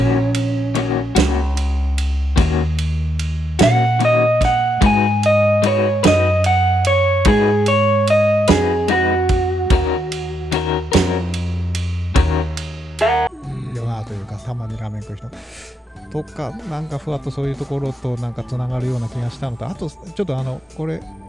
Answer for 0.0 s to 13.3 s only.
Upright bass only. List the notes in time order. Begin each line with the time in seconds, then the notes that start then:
Already playing: A#1
1.16 C#2
2.38 D#2
3.60 A#2
4.82 G#2
6.04 F#2
7.26 G#2
8.49 F2
9.71 D#2
10.94 F2
12.16 D#2